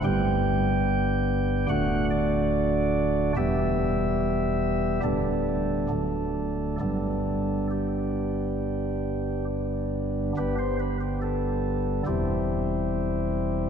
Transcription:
<<
  \new Staff \with { instrumentName = "Pipe organ" } { \time 4/4 \key g \major \tempo 4 = 71 g''2 fis''8 d''4. | e''2 a'2 | a'4 g'2 r4 | <d' g' b'>16 c''16 b'16 g'16 a'4 <c' e' g'>2 | }
  \new Staff \with { instrumentName = "Pipe organ" } { \clef bass \time 4/4 \key g \major <g,, g, g b g'>2 <d,, d, a d' fis'>2 | <e,, e, g b g'>2 <d,, d, g b d'>4 <d,, d, fis a d'>4 | <g,, g, g b d'>1 | <g,, g, g b>2 <e,, e, g>2 | }
>>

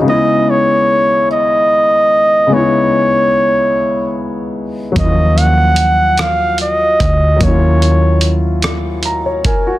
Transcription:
<<
  \new Staff \with { instrumentName = "Flugelhorn" } { \time 6/8 \key ees \phrygian \tempo 4. = 49 ees''8 des''4 ees''4. | des''2 r4 | ees''8 ges''4 f''8 ees''4 | des''4 r2 | }
  \new Staff \with { instrumentName = "Grand piano" } { \time 6/8 \key ees \phrygian r2. | r2. | r2. | r2 bes''16 des''16 <bes' aes''>16 ges'16 | }
  \new Staff \with { instrumentName = "Grand piano" } { \time 6/8 \key ees \phrygian <des aes ces' ees' fes'>2. | <des aes ces' ees' fes'>2. | <f ges bes fes'>2. | <ges bes des' fes' f'>2. | }
  \new Staff \with { instrumentName = "Fingered electric bass" } { \clef bass \time 6/8 \key ees \phrygian r2. | r2. | ees,2~ ees,8 d,8 | ees,2. | }
  \new DrumStaff \with { instrumentName = "Drums" } \drummode { \time 6/8 r4. r4. | r4. r4. | <hh bd>8 hh8 hh8 <hh ss>8 hh8 <hh bd>8 | <hh bd>8 hh8 hh8 <hh ss>8 hh8 <hh bd>8 | }
>>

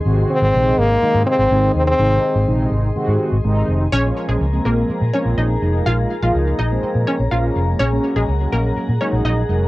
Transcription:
<<
  \new Staff \with { instrumentName = "Ambient pad" } { \time 4/4 \key bes \minor \tempo 4 = 124 << { c'''1~ | c'''1 | bes''1~ | bes''1~ |
bes''1 | } \\ { <aes' ees''>1~ | <aes' ees''>1 | <aes' bes'>1~ | <aes' bes'>1 |
<aes' ges''>1 | } >> }
  \new Staff \with { instrumentName = "Synth pluck" } { \time 4/4 \key bes \minor r1 | r1 | <des' des''>8 r16 <aes aes'>16 r8 <bes bes'>8 r8 <des' des''>8 <ees' ees''>8. r16 | <f' f''>8 r16 <f' f''>16 r8 <ees' ees''>8 r8 <des' des''>8 <f' f''>8. r16 |
<des' des''>8 r16 <aes aes'>16 r8 <bes bes'>8 r8 <des' des''>8 <ees' ees''>8. r16 | }
  \new Staff \with { instrumentName = "French horn" } { \time 4/4 \key bes \minor r8 c'4 bes4 c'4 c'16 c'16~ | c'4~ c'16 r2 r8. | r1 | r1 |
r1 | }
  \new Staff \with { instrumentName = "Analog polysynth" } { \clef bass \time 4/4 \key bes \minor <c ees aes c' ges'>8. r16 <c ees aes c' ees'>8. r16 <c ees aes c' ees'>8. r16 <c ees aes c' ees'>8. r16 | <c ees aes c' ees'>8. r16 <c ees aes c' ees'>8. r16 <c ees aes c' ges'>8. r16 <c ees aes c' ees'>8. r16 | r16 <f aes bes des'>8. r16 <f aes bes c'>4 r16 <f aes bes c'>8. r16 <f aes bes ees'>8~ | <f aes bes ees'>8 r16 <f aes bes ees'>8. r16 <f aes bes c'>4 r16 <f aes bes des'>4 |
r16 <ges aes bes des'>8. r16 <ges aes bes des'>4 r16 <ges aes bes ees'>8. r16 <ges aes bes des'>8 | }
  \new Staff \with { instrumentName = "Fingered electric bass" } { \clef bass \time 4/4 \key bes \minor aes,,8 r16 aes,,16 bes,,8 aes,,8 r16 aes,16 r16 aes,,16 aes,,8 ees,8 | aes,,8 r16 aes,,16 bes,,8 aes,,8 r16 aes,16 r16 aes,,16 aes,,8 f,,8 | bes,,8 r16 bes,,16 des,8 bes,,8 r16 bes,16 r16 bes,,16 bes,,8 f,,8 | bes,,8 r16 bes,,16 des,8 bes,,8 r16 bes,16 r16 bes,,16 bes,,8 f,,8 |
bes,,8 r16 bes,,16 des,8 bes,,8 r16 bes,16 r16 bes,,16 bes,,8 f,,8 | }
>>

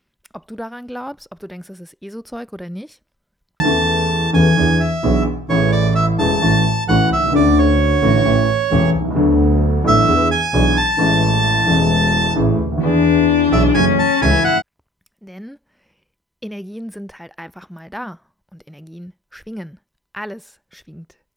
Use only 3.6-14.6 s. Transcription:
<<
  \new Staff \with { instrumentName = "Bandoneon" } { \time 4/4 \key a \major \tempo 4 = 131 a''4. gis''4 e''4 r8 | cis''8 d''8 e''8 a''4. fis''8 e''8 | d''8 cis''2. r8 | r4. e''4 gis''4 a''8~ |
a''2. r4 | r4. e''8 gis''8 a''8 gis''8 fis''8 | }
  \new Staff \with { instrumentName = "Cello" } { \time 4/4 \key a \major r1 | r1 | r1 | r1 |
r1 | d'2 cis'4 e'4 | }
  \new Staff \with { instrumentName = "Grand piano" } { \clef bass \time 4/4 \key a \major <e, e a cis' a'>4. <e, e a cis' a'>8 <e, e b d' gis'>8 r8 <b,, b, e b d' gis'>8 r8 | <a,, a, e a cis' gis'>4. <e,, e, e a cis' gis'>8 <a,, a, e a cis' fis'>8 r8 <a,, a, e a cis' fis'>8 r32 b,,32 c,32 cis,32 | <d, d a cis' fis'>4. <a,, a, d a cis' fis'>8 <a,, a, e a cis' g'>8 r8 <e,, e, e a cis' g'>8 r32 b,,32 c,32 cis,32 | <d, d fis b d' a'>4. <a,, a, fis b d' a'>8 <e, e b d' gis'>8 r8 <b,, b, e b d' gis'>8 r8 |
<a,, a, e gis a cis'>4. <e,, e, e gis a cis'>4. <a,, a, e a cis' gis'>8 r32 cis,32 d,32 dis,32 | <e, e b d' gis'>4. <b,, b, e b d' gis'>8 <fis, e fis a cis' fis'>8 r8 <cis, cis e a cis' fis'>8 r32 fis,,32 g,,32 r32 | }
  \new Staff \with { instrumentName = "Double bass" } { \clef bass \time 4/4 \key a \major e,4. e,8 e,8 r8 b,,8 r8 | a,,4. e,,8 a,,8 r8 a,,8 c,8 | d,4. a,,8 a,,8 r8 e,,8 c,8 | d,4. a,,8 e,8 r8 b,,8 r8 |
a,,4. e,,4. a,,8 d,8 | e,4. b,,8 fis,,8 r8 cis,8 g,,8 | }
>>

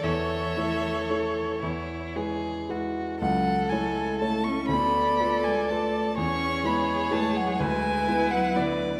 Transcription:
<<
  \new Staff \with { instrumentName = "Violin" } { \time 6/8 \key a \major \tempo 4. = 40 e''4. r4. | fis''8 gis''8 a''16 cis'''16 b''8. gis''16 a''8 | cis'''8 b''8 a''16 fis''16 gis''8. fis''16 d''8 | }
  \new Staff \with { instrumentName = "Viola" } { \time 6/8 \key a \major cis''2~ cis''16 r8. | r4. d''4. | cis''4. b'4. | }
  \new Staff \with { instrumentName = "Violin" } { \time 6/8 \key a \major a'4. e'8 gis'8 fis'8 | a'4. a'4. | gis'4. e'4. | }
  \new Staff \with { instrumentName = "Grand piano" } { \time 6/8 \key a \major e,8 <a e' cis''>8 <a e' cis''>8 e,8 <gis e' b'>8 <gis e' b'>8 | cis,8 <a e' cis''>8 <a e' cis''>8 d,8 <a f' b'>8 <a f' b'>8 | e,8 <gis e' b'>8 <gis e' b'>8 d,8 <b e' b'>8 <b e' b'>8 | }
  \new Staff \with { instrumentName = "Cello" } { \clef bass \time 6/8 \key a \major e4. r4. | fis8 gis8 a16 cis'16 b8. gis16 a8 | cis'8 b8 a16 fis16 gis8. fis16 d8 | }
>>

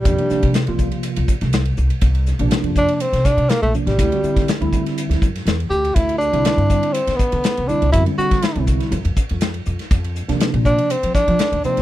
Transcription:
<<
  \new Staff \with { instrumentName = "Tenor saxophone" } { \time 4/4 \key d \phrygian \tempo 4 = 122 g4~ g16 r2 r8. | r4. d'16. d'32 c'8 d'8 bes16 a8 g16~ | g4~ g16 r2 r16 g'8 | e'8 d'4. c'8 b4 d'8 |
e'8 fis'4 r2 r8 | r4. d'8 c'8 d'4 c'8 | }
  \new Staff \with { instrumentName = "Tine electric piano" } { \clef bass \time 4/4 \key d \phrygian <c f bes d'>16 <c f bes d'>16 <c f bes d'>8 r16 <c f bes f'>4~ <c f bes f'>16 r4. | r8. <c f bes d'>4~ <c f bes d'>16 r4. <c f bes d'>16 r16 | <d g c' e'>16 <d g c' fis'>16 <d g c' e'>8 r16 <d g c' e'>4~ <d g c' e'>16 r4. | r8. <d g c' e'>4~ <d g c' e'>16 r4. <d g c' e'>16 r16 |
<d g c' fis'>16 <d g c' e'>16 <d g c' fis'>8 r16 <d g c' e'>8. r2 | r8. <c f bes d'>4~ <c f bes d'>16 r4. <c f bes ees'>16 r16 | }
  \new Staff \with { instrumentName = "Upright bass" } { \clef bass \time 4/4 \key d \phrygian f,16 r8 c8 c,8 r8 c,16 r16 c,8. c,16 r16 | c,8. bes,,16 r16 f,8 r8 c8 c16 r16 bes,,16 r16 a,,16 | d,16 r8 d8 d,8 r8 d,16 fis,8 e,8 d,8 | d,8. c,16 r16 g,8 r8 d8 d16 r16 c,16 r16 c,16 |
fis,16 r8 d8 c,8 r16 f,16 f,16 r16 f,8. f,16 r16 | f,8. ees,16 r16 bes,8 r8 f8 f16 r16 ees,16 r16 ees,16 | }
  \new DrumStaff \with { instrumentName = "Drums" } \drummode { \time 4/4 <hhp bd cymr>16 cymr16 <hhp sn>16 <bd cymr>16 <hhp cymr sn>16 cymr16 <hhp bd>16 cymr16 <hhp cymr>16 cymr16 <hhp bd>16 <cymr sn>16 <hhp cymr sn>16 cymr16 hhp16 cymr16 | <hhp bd cymr>16 cymr16 <hhp sn>16 cymr16 <hhp cymr sn>16 cymr16 <hhp bd>16 cymr16 <hhp cymr>16 <cymr sn>16 <hhp bd sn>16 cymr16 <hhp cymr sn>16 cymr16 hhp16 <cymr sn>16 | <hhp bd cymr>16 cymr16 hhp16 <bd cymr sn>16 <hhp cymr sn>16 cymr16 <hhp bd>16 <cymr sn>16 <hhp cymr>16 <cymr sn>16 <hhp bd>16 <cymr sn>16 <hhp cymr sn>16 cymr16 hhp16 cymr16 | <hhp bd cymr>16 cymr16 hhp16 cymr16 <hhp cymr sn>16 cymr16 <hhp bd>16 cymr16 <hhp cymr>16 <cymr sn>16 <hhp bd>16 cymr16 <hhp cymr sn>16 cymr16 hhp16 cymr16 |
<hhp bd cymr>16 cymr16 <hhp sn>16 <bd cymr sn>16 <hhp cymr sn>16 cymr16 <hhp bd>16 <cymr sn>16 <hhp cymr>16 cymr16 <hhp bd>16 cymr16 <hhp cymr sn>16 cymr16 hhp16 <cymr sn>16 | <hhp bd cymr>16 cymr16 hhp16 <cymr sn>16 <hhp cymr sn>16 cymr16 <hhp bd>16 cymr16 <hhp cymr>16 cymr16 <hhp bd sn>16 cymr16 <hhp cymr sn>16 cymr16 hhp16 <cymr sn>16 | }
>>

